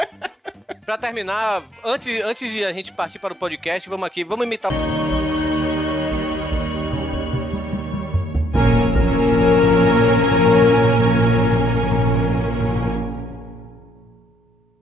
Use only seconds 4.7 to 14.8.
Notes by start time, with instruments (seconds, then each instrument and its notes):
Already playing: double bass section D#2, cello section D#3, viola section G3, french horn section D#4, clarinet D#4, violin section C#5 D#5 C#6 G6
4.70 taiko mid
4.90 taiko mid
5.11 taiko
5.59 violin section F#6
6.11 taiko
6.52 taiko
6.93 trombone section G3 C#4, taiko mid
7.13 taiko
7.33 taiko mid
7.53 taiko high
7.74 taiko high
7.94 taiko high
8.14 taiko low-mid
8.34 taiko low
8.54 double bass section A#1, timpani A#2, trombone section F3 C#4, cello section A#3, viola section C#4 A#4, french horn section A#4, clarinet A#4, violin section A#4 G#5 A#5 E6, taiko, impact
8.59 timpani A#2
8.66 timpani A#2
8.73 timpani A#2
8.95 double bass section A#1, timpani A#2, cello section A#3, viola section C#4 A#4, clarinet A#4, violin section A#4 G#5, taiko
9.02 timpani A#2
9.10 timpani A#2
9.18 timpani A#2
9.25 timpani A#2
9.32 timpani A#2
9.40 timpani A#2
9.48 timpani A#2
9.56 timpani A#2
9.63 timpani A#2
9.70 timpani A#2
9.78 timpani A#2
9.85 timpani A#2
9.93 timpani A#2
10.00 timpani A#2
10.08 timpani A#2
10.16 timpani A#2
10.23 timpani A#2
10.31 timpani A#2
10.39 timpani A#2
10.46 timpani A#2
10.53 timpani A#2
10.62 timpani A#2
10.70 timpani A#2
10.77 timpani A#2
10.84 timpani A#2
10.91 timpani A#2
10.99 timpani A#2
11.07 timpani A#2
11.14 timpani A#2
11.22 timpani A#2
11.30 timpani A#2
11.37 timpani A#2
11.45 timpani A#2
11.52 timpani A#2
11.59 timpani A#2
11.66 timpani A#2
11.75 timpani A#2
11.82 timpani A#2
11.91 timpani A#2
11.98 timpani A#2
12.06 timpani A#2
12.14 timpani A#2
12.23 timpani A#2
12.30 timpani A#2
12.38 timpani A#2
12.45 timpani A#2
12.53 timpani A#2
12.60 timpani A#2
12.68 timpani A#2
12.76 timpani A#2
12.83 timpani A#2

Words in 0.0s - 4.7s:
Pra terminar, antes, antes de a gente partir para o podcast, vamos aqui, vamos imitar